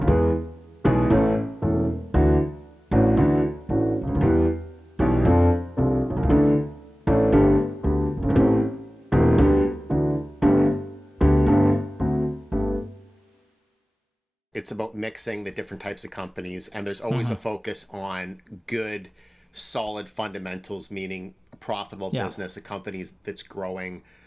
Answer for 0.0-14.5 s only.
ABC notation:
X:1
M:4/4
L:1/16
Q:1/4=116
K:G
V:1 name="Grand piano" clef=bass
[E,,E,^G,B,^G]2 z4 [B,,,B,,E,G,B,G]2 [A,,,A,,E,A,^CA]2 z2 [E,,,E,,E,A,CA]2 z2 | [D,,D,E,A,DF]2 z4 [A,,,A,,E,A,DF]2 [D,,D,E,A,DF]2 z2 [A,,,A,,E,A,DF]2 z/2 ^C,,/2 D,,/2 _E,,/2 | [E,,E,G,B,G]2 z4 [B,,,B,,E,G,B,G]2 [=F,,=F,CDA]2 z2 [C,,C,F,CDA]2 z/2 B,,,/2 C,,/2 ^C,,/2 | [D,,D,E,A,DA]2 z4 [A,,,A,,E,A,DA]2 [G,,,G,,D,A,B,G]2 z2 [D,,D,A,B,G]2 z/2 F,,,/2 G,,,/2 _A,,,/2 |
[A,,,A,,E,A,CG]2 z4 [E,,,E,,E,A,CG]2 [D,,D,G,B,G]2 z2 [D,,D,E,A,DF]2 z2 | [G,,,G,,D,A,B,G]2 z4 [D,,D,A,B,G]2 [G,,,G,,D,A,B,G]2 z2 [D,,D,A,CF]2 z2 | [G,,A,B,G]2 z12 z2 |]
V:2 name="Upright bass" clef=bass
E,,3/2 z4 z/2 B,,,3/2 z/2 A,,,3/2 z2 z/2 E,,,3/2 z2 z/2 | D,,3/2 z4 z/2 A,,,3/2 z/2 D,,3/2 z2 z/2 A,,,3/2 z ^C,,/2 D,,/2 _E,,/2 | E,,3/2 z4 z/2 B,,,3/2 z/2 =F,,3/2 z2 z/2 C,,3/2 z B,,,/2 C,,/2 ^C,,/2 | D,,3/2 z4 z/2 A,,,3/2 z/2 G,,,3/2 z2 z/2 D,,3/2 z F,,,/2 G,,,/2 _A,,,/2 |
A,,,3/2 z4 z/2 E,,,3/2 z/2 D,,3/2 z2 z/2 D,,3/2 z2 z/2 | G,,,3/2 z4 z/2 D,,3/2 z/2 G,,,3/2 z2 z/2 D,,3/2 z2 z/2 | G,,,2 z12 z2 |]